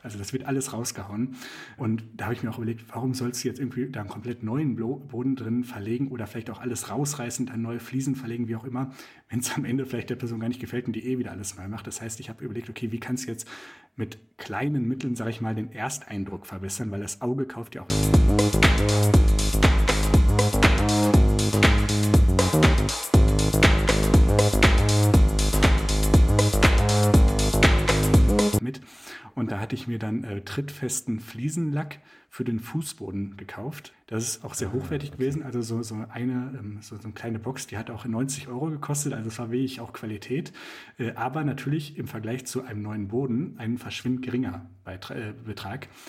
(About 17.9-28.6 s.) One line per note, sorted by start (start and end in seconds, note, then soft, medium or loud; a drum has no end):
17.90 18.29 G#1 medium
18.03 closed hi-hat medium
18.03 ride soft
18.03 shaker medium
18.14 kick loud
18.14 closed hi-hat medium
18.14 ride medium
18.14 shaker medium
18.28 18.48 G#2 medium
18.28 shaker soft
18.39 cross-stick medium
18.39 open hi-hat loud
18.39 ride medium
18.53 18.79 G#1 loud
18.53 closed hi-hat medium
18.53 shaker medium
18.64 kick loud
18.64 snare loud
18.64 clap loud
18.64 closed hi-hat medium
18.64 ride medium
18.64 shaker medium
18.78 19.10 G#2 loud
18.78 closed hi-hat medium
18.78 shaker soft
18.89 snare soft
18.89 open hi-hat loud
18.89 ride medium
19.03 closed hi-hat medium
19.03 shaker medium
19.14 19.49 G#1 loud
19.14 kick loud
19.14 closed hi-hat medium
19.14 ride medium
19.14 shaker medium
19.28 ride soft
19.28 shaker soft
19.39 open hi-hat loud
19.39 ride medium
19.53 19.85 G#1 medium
19.53 closed hi-hat medium
19.53 shaker medium
19.64 kick loud
19.64 snare loud
19.64 clap loud
19.64 closed hi-hat medium
19.64 ride medium
19.64 shaker medium
19.78 shaker soft
19.89 20.29 G#1 medium
19.89 cross-stick medium
19.89 clap medium
19.89 open hi-hat loud
19.89 ride medium
20.03 snare soft
20.03 closed hi-hat medium
20.03 shaker medium
20.14 kick loud
20.14 closed hi-hat medium
20.14 ride medium
20.14 shaker soft
20.28 20.48 G#2 medium
20.28 shaker soft
20.39 cross-stick medium
20.39 open hi-hat loud
20.39 ride medium
20.53 20.79 G#1 loud
20.53 closed hi-hat medium
20.53 shaker medium
20.64 kick loud
20.64 snare loud
20.64 clap loud
20.64 closed hi-hat medium
20.64 ride medium
20.64 shaker medium
20.78 21.10 G#2 loud
20.78 closed hi-hat medium
20.78 shaker soft
20.89 open hi-hat loud
20.89 ride medium
21.03 snare soft
21.03 closed hi-hat medium
21.03 shaker medium
21.14 21.49 G#1 loud
21.14 kick loud
21.14 closed hi-hat medium
21.14 ride medium
21.14 shaker medium
21.29 shaker soft
21.39 open hi-hat loud
21.39 ride medium
21.53 21.85 G#1 medium
21.53 snare soft
21.53 closed hi-hat medium
21.53 shaker medium
21.64 kick loud
21.64 snare loud
21.64 clap loud
21.64 closed hi-hat medium
21.64 ride medium
21.64 shaker medium
21.78 ride soft
21.78 shaker soft
21.89 22.24 G#1 medium
21.89 open hi-hat loud
21.89 ride medium
22.03 closed hi-hat soft
22.03 ride soft
22.03 shaker medium
22.14 kick loud
22.14 closed hi-hat medium
22.14 ride medium
22.14 shaker medium
22.28 22.48 F#1 medium
22.28 shaker soft
22.39 cross-stick medium
22.39 snare loud
22.39 open hi-hat loud
22.39 ride medium
22.53 22.73 D#2 loud
22.53 closed hi-hat soft
22.53 shaker medium
22.64 kick loud
22.64 snare loud
22.64 clap loud
22.64 closed hi-hat medium
22.64 ride medium
22.64 shaker medium
22.78 22.87 G#1 medium
22.78 closed hi-hat medium
22.78 shaker soft
22.89 snare soft
22.89 open hi-hat loud
22.89 ride medium
23.03 closed hi-hat soft
23.03 shaker medium
23.14 23.49 G#1 loud
23.14 kick loud
23.14 closed hi-hat medium
23.14 ride medium
23.14 shaker medium
23.28 ride soft
23.28 shaker soft
23.39 open hi-hat loud
23.39 ride medium
23.53 23.85 G#1 medium
23.53 closed hi-hat soft
23.53 shaker medium
23.64 kick loud
23.64 snare loud
23.64 clap loud
23.64 closed hi-hat medium
23.64 ride medium
23.64 shaker medium
23.78 shaker soft
23.89 24.29 G#1 medium
23.89 cross-stick medium
23.89 clap medium
23.89 open hi-hat loud
23.89 ride medium
24.03 snare soft
24.03 closed hi-hat medium
24.03 shaker medium
24.14 kick loud
24.14 closed hi-hat medium
24.14 ride medium
24.14 shaker medium
24.28 24.48 G#2 loud
24.28 shaker soft
24.39 cross-stick medium
24.39 open hi-hat loud
24.39 ride medium
24.53 24.79 G#1 loud
24.53 closed hi-hat soft
24.53 shaker medium
24.64 kick loud
24.64 snare loud
24.64 clap loud
24.64 closed hi-hat medium
24.64 ride medium
24.64 shaker medium
24.78 25.10 G#2 loud
24.78 closed hi-hat medium
24.78 ride soft
24.78 shaker soft
24.89 open hi-hat loud
24.89 ride medium
25.03 closed hi-hat soft
25.03 shaker medium
25.14 25.49 G#1 loud
25.14 kick loud
25.14 closed hi-hat medium
25.14 ride medium
25.14 shaker medium
25.28 shaker soft
25.39 open hi-hat loud
25.39 ride medium
25.53 25.85 G#1 medium
25.53 snare soft
25.53 closed hi-hat medium
25.53 shaker medium
25.64 kick loud
25.64 snare loud
25.64 clap loud
25.64 closed hi-hat medium
25.64 ride medium
25.64 shaker medium
25.78 ride soft
25.78 shaker soft
25.89 26.29 G#1 medium
25.89 open hi-hat loud
25.89 ride medium
26.03 closed hi-hat medium
26.03 ride soft
26.03 shaker medium
26.14 kick loud
26.14 closed hi-hat medium
26.14 ride medium
26.14 shaker medium
26.28 26.48 G#2 medium
26.28 shaker soft
26.39 cross-stick medium
26.39 open hi-hat loud
26.39 ride medium
26.53 26.79 G#1 loud
26.53 closed hi-hat soft
26.53 shaker medium
26.64 kick loud
26.64 snare loud
26.64 clap loud
26.64 closed hi-hat medium
26.64 ride medium
26.64 shaker medium
26.78 27.10 G#2 loud
26.78 closed hi-hat medium
26.78 shaker soft
26.89 snare soft
26.89 open hi-hat loud
26.89 ride medium
27.03 closed hi-hat medium
27.03 shaker medium
27.14 27.49 G#1 loud
27.14 kick loud
27.14 closed hi-hat medium
27.14 ride medium
27.14 shaker medium
27.28 ride soft
27.28 shaker soft
27.39 open hi-hat loud
27.39 ride medium
27.53 27.85 G#1 medium
27.53 closed hi-hat medium
27.53 shaker medium
27.64 kick loud
27.64 snare loud
27.64 clap loud
27.64 closed hi-hat medium
27.64 ride medium
27.64 shaker medium
27.79 shaker soft
27.89 28.29 G#1 medium
27.89 cross-stick medium
27.89 clap medium
27.89 open hi-hat loud
27.89 ride medium
28.03 snare soft
28.03 closed hi-hat medium
28.03 shaker medium
28.14 kick loud
28.14 closed hi-hat medium
28.14 ride medium
28.14 shaker medium
28.28 28.48 G#2 loud
28.28 shaker soft
28.39 cross-stick medium
28.39 open hi-hat loud
28.39 ride medium
28.53 28.59 G#1 loud
28.53 closed hi-hat medium
28.53 shaker medium